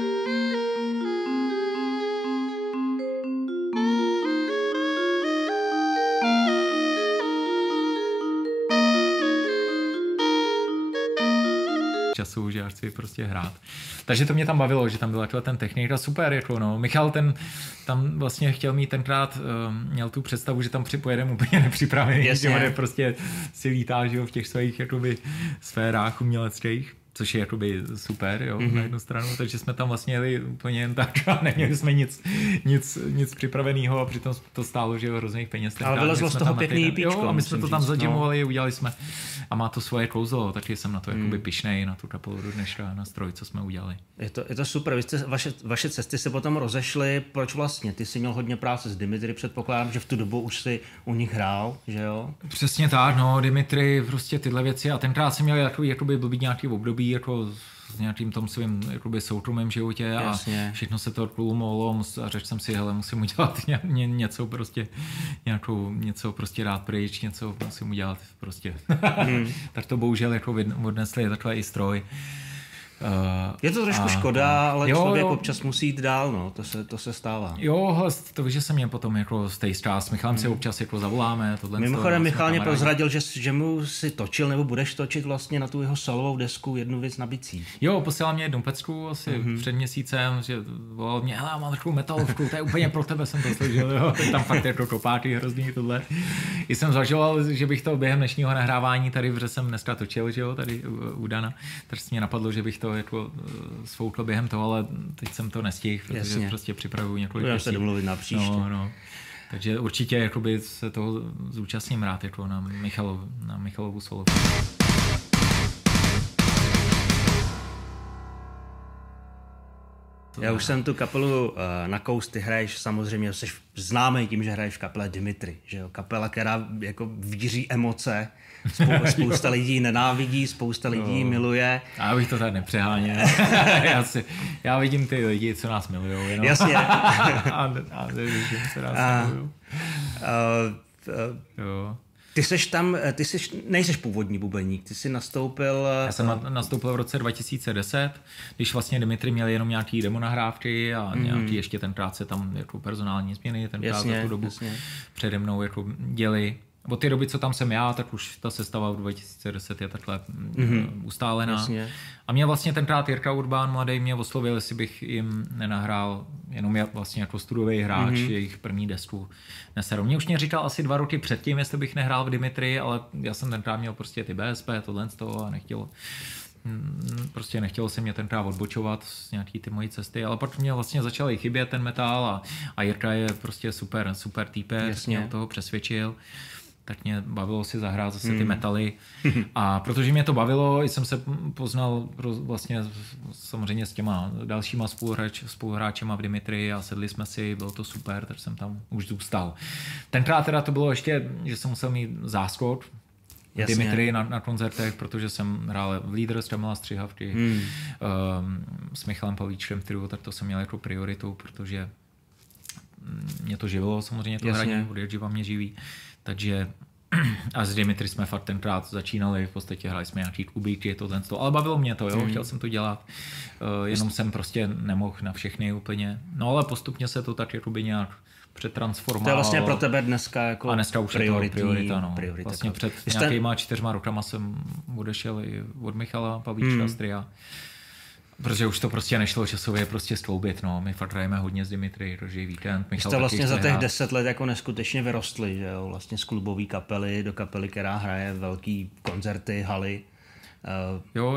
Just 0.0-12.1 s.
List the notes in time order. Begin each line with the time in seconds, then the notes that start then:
Already playing: A#4
0.01 G4
0.26 A#3 C5
0.51 A#4
0.76 A#3
0.93 A#4
1.01 F4 G#4
1.26 C4
1.50 G4
1.75 C4
2.00 G#4
2.24 C4
2.49 G#4
2.73 C4
2.99 C5
3.24 C4
3.48 F4
3.73 A#3 A#4
3.99 F4
4.23 D#4 C5
4.48 G#4 C#5
4.72 D#4 C#5
4.97 F4
5.22 D#4 D#5
5.47 G#4 G5
5.72 D#4
5.96 A#4
6.21 A#3 F5
6.46 F4 D#5
6.71 D#4
6.96 G#4
7.21 D#4 A#4
7.46 F4
7.70 D#4
7.96 G#4
8.21 D#4
8.45 A#4
8.69 A#3 D#5
8.94 F4
9.19 D#4 C#5
9.44 G#4 C5
9.68 D#4
9.94 F4
10.19 D#4 A#4
10.44 G#4
10.68 D#4
10.93 A#4 C#5
11.17 A#3 D#5
11.44 F4
11.67 D#4 F5
11.76 D#5
11.81 F5
11.94 G#4